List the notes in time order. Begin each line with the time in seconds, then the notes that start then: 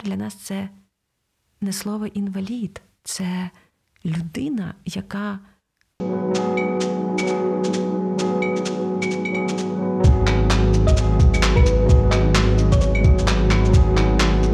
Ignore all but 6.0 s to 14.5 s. Already playing: F#3 G#3 B3 D#4 F#4 G#4 B4
6.09 F#3 B3 B4
6.31 F#3 B3
6.35 G#4, shaker
6.57 claves
6.80 shaker
7.18 claves, shaker
7.23 F#3 B3
7.27 G#4, shaker
7.64 shaker
7.73 shaker
8.18 F#3 B3 G#4, shaker
8.42 claves
8.56 shaker
8.65 shaker
9.02 claves, shaker
9.11 shaker
9.25 claves
9.32 F#3 B3, claves
9.36 G#4
9.48 shaker
9.58 shaker
9.79 F#3 B3 B4
10.00 F#3
10.04 G#1 G#3 B3 D#4 F#4 G#4 B4, kick, shaker
10.27 clap, cabasa, claves
10.50 clap, shaker
10.74 cabasa
10.87 D#5, kick, shaker
10.93 F#3
10.97 B3 G#4, shaker
11.20 kick, cabasa
11.34 claves, shaker
11.43 clap, shaker
11.56 B4, kick, claves
11.66 cabasa
11.86 F#3 B3, kick, shaker
11.90 G#4
12.11 D#5, clap, cabasa, claves
12.35 clap, shaker
12.58 cabasa
12.72 C#5, kick, shaker
12.81 C#5, shaker
12.95 claves
13.02 F#3 B3 G#4, kick, cabasa
13.18 shaker
13.28 clap, shaker
13.48 F#3 B3 B4, clap, cabasa, claves
13.65 shaker
13.69 F#3 B3 F4
13.74 G#4, kick, shaker
13.97 clap, cabasa, claves
14.20 clap, shaker
14.43 cabasa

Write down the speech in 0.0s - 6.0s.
для нас це не слово інвалід, це людина, яка